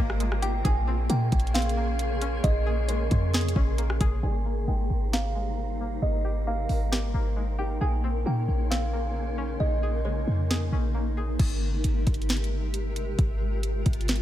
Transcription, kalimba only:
0.00 0.39 F5 medium
0.42 0.64 G5 medium
0.65 1.07 G#5 loud
1.10 1.52 G5 medium
1.54 1.96 F5 medium
2.44 2.86 D#5 loud
2.88 4.19 C#5 medium
4.23 4.65 G#5 loud
4.68 5.10 G5 medium
5.13 5.55 F5 medium
6.02 6.44 D#5 medium
6.47 7.55 F5 medium
7.59 7.80 G5 medium
7.81 8.23 G#5 medium
8.27 8.68 G5 medium
8.71 9.13 F5 medium
9.60 10.02 D#5 medium
10.05 11.35 C#5 medium

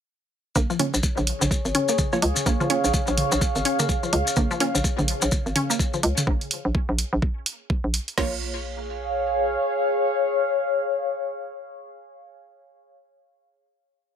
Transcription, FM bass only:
0.56 0.66 A#1 loud
0.94 1.01 A#1 medium
1.18 1.33 A#1 loud
1.41 1.48 A#1 loud
1.65 1.72 G#1 medium
2.22 2.32 C#2 loud
2.46 2.56 A#1 loud
2.84 2.91 A#1 medium
3.08 3.23 A#1 loud
3.32 3.39 A#1 loud
3.56 3.62 G#1 medium
4.13 4.23 C#2 loud
4.37 4.47 A#1 loud
4.75 4.81 A#1 medium
4.98 5.14 A#1 loud
5.22 5.29 A#1 loud
5.46 5.53 G#1 medium
6.03 6.13 C#2 loud
6.27 6.37 A#1 loud
6.65 6.72 A#1 medium
6.89 7.04 A#1 loud
7.13 7.20 A#1 loud
7.84 8.00 A#1 medium
8.18 9.56 A#1 loud

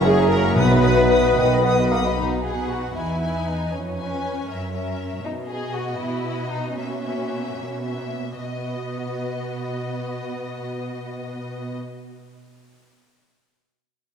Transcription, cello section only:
0.00 0.47 F#2 medium
0.57 1.28 B2 medium
1.38 2.08 B2 medium
2.18 2.86 B2 medium
2.95 3.63 E2 soft
3.72 4.39 F2 soft
4.47 5.14 F#2 soft
5.23 5.91 B2 soft
5.99 6.67 B2 soft
6.77 7.47 B2 soft
7.56 8.30 B2 soft
8.40 11.74 B2 soft

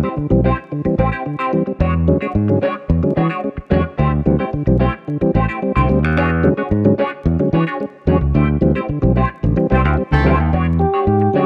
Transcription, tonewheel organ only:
0.03 0.09 G3 soft
0.03 0.09 C4 soft
0.17 0.27 D3 medium
0.30 0.41 E3 medium
0.30 0.41 G3 medium
0.30 0.41 C4 loud
0.44 0.50 G3 soft
0.44 0.50 C4 soft
0.72 0.82 D3 medium
0.85 0.95 E3 medium
0.85 0.95 G3 medium
0.85 0.95 C4 medium
0.99 1.04 G3 soft
0.99 1.04 C4 soft
1.26 1.36 D3 medium
1.53 1.63 E3 medium
1.53 1.63 G3 medium
1.53 1.63 C4 loud
1.67 1.72 G3 soft
1.67 1.72 C4 soft
2.08 2.18 D3 medium
2.08 2.18 F#3 medium
2.08 2.18 G#3 medium
2.08 2.18 C#4 loud
2.22 2.27 G#3 soft
2.22 2.27 C#4 soft
2.49 2.59 D3 medium
2.49 2.59 F#3 medium
2.49 2.59 G#3 medium
2.49 2.59 C#4 medium
2.63 2.68 G#3 soft
2.63 2.68 C#4 soft
3.03 3.13 D3 medium
3.03 3.13 F#3 medium
3.03 3.13 G#3 medium
3.03 3.13 C#4 medium
3.17 3.22 G#3 soft
3.17 3.22 C#4 soft
3.44 3.49 G#3 soft
3.44 3.49 C#4 soft
3.71 3.81 D3 medium
3.71 3.81 F#3 medium
3.71 3.81 G#3 medium
3.71 3.81 C#4 medium
3.98 4.09 D3 medium
4.26 4.36 E3 medium
4.26 4.36 G3 medium
4.26 4.36 C4 loud
4.40 4.45 G3 soft
4.40 4.45 C4 medium
4.53 4.63 D3 medium
4.67 4.77 E3 medium
4.67 4.77 G3 medium
4.67 4.77 C4 loud
4.80 4.86 G3 soft
4.80 4.86 C4 soft
5.08 5.18 D3 medium
5.21 5.31 E3 medium
5.21 5.31 G3 medium
5.21 5.32 C4 medium
5.35 5.40 G3 soft
5.35 5.40 C4 medium
5.62 5.72 G3 medium
5.62 5.72 C4 medium
5.76 5.86 D3 medium
5.89 5.99 G3 medium
5.89 5.99 C4 medium
6.43 6.54 D3 medium
6.43 6.54 F#3 medium
6.43 6.54 G#3 medium
6.43 6.54 C#4 loud
6.57 6.63 G#3 soft
6.57 6.63 C#4 soft
6.84 6.95 D3 medium
6.84 6.95 F#3 medium
6.84 6.95 G#3 medium
6.84 6.95 C#4 loud
6.99 7.04 G#3 soft
6.99 7.04 C#4 soft
7.39 7.49 D3 medium
7.39 7.49 F#3 medium
7.39 7.49 G#3 medium
7.39 7.50 C#4 medium
7.53 7.58 G#3 soft
7.53 7.58 C#4 soft
7.80 7.86 G#3 soft
7.80 7.86 C#4 soft
8.07 8.17 D3 medium
8.07 8.17 F#3 medium
8.07 8.17 G#3 medium
8.07 8.18 C#4 medium
8.35 8.45 D3 medium
8.61 8.71 E3 medium
8.61 8.72 G3 medium
8.61 8.72 C4 loud
8.76 8.81 G3 soft
8.76 8.81 C4 soft
8.89 8.99 D3 medium
9.02 9.12 E3 medium
9.02 9.13 G3 medium
9.02 9.13 C4 medium
9.16 9.22 G3 soft
9.16 9.22 C4 soft
9.43 9.53 D3 medium
9.56 9.67 E3 medium
9.56 9.67 G3 medium
9.56 9.67 C4 medium
9.70 9.76 G3 soft
9.70 9.76 C4 soft
9.97 10.03 G3 soft
9.97 10.03 C4 medium
10.11 10.21 D3 medium
10.24 10.35 E3 medium
10.24 10.35 G3 medium
10.24 10.35 C4 medium
10.79 11.46 G4 loud
11.33 11.46 D3 medium
11.33 11.46 F#3 medium
11.33 11.46 G#3 medium
11.33 11.46 C#4 medium

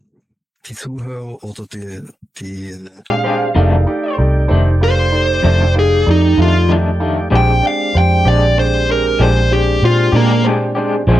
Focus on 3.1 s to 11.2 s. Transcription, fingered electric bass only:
3.10 3.52 A#2 medium
3.56 3.85 F1 medium
4.19 4.47 C2 medium
4.51 5.40 F1 medium
5.44 6.03 F1 medium
6.07 6.36 F2 medium
6.38 7.28 F2 medium
7.32 7.61 A#1 medium
7.95 8.24 F2 medium
8.25 9.16 A#1 medium
9.20 9.78 A#1 medium
9.82 10.11 A#2 medium
10.13 11.03 A#2 medium
11.07 11.20 A#1 medium

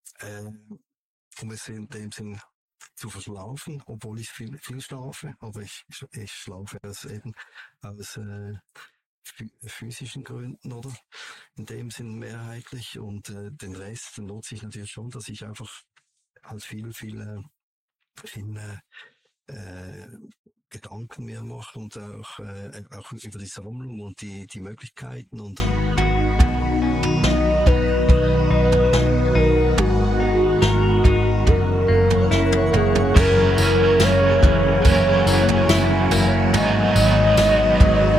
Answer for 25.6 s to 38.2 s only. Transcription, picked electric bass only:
25.60 25.92 G#1 medium
25.97 26.40 G#1 medium
26.40 27.14 B1 medium
27.23 27.60 B1 medium
27.66 28.03 B1 medium
28.09 28.46 B1 medium
28.50 28.88 B1 medium
28.93 29.30 B1 medium
29.35 29.72 B1 medium
29.77 30.52 G#1 medium
30.62 30.99 G#1 medium
31.05 31.42 G#1 medium
31.47 31.84 F#1 medium
31.89 32.26 F#1 medium
32.31 32.68 F#1 medium
32.73 33.10 F#1 medium
33.16 33.53 F#1 loud
33.58 33.95 F#1 medium
33.99 34.37 F#1 medium
34.43 34.80 F#1 medium
34.85 35.22 F#1 medium
35.26 35.63 F#1 medium
35.68 36.06 F#1 medium
36.11 36.53 F#1 loud
36.53 36.90 G#1 loud
36.95 37.33 G#1 loud
37.37 37.75 G#1 loud
37.80 38.17 G#1 loud

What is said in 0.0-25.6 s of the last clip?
äh, um es in dem Sinn zu verschlafen, obwohl ich viel, viel schlafe, aber ich, ich schlafe aus eben aus äh, phy- physischen Gründen oder? In dem Sinn mehrheitlich. Und äh, den Rest nutze ich natürlich schon, dass ich einfach halt viel, viel, äh, viel äh, Gedanken mehr mache und auch, äh, auch über die Sammlung und die, die Möglichkeiten und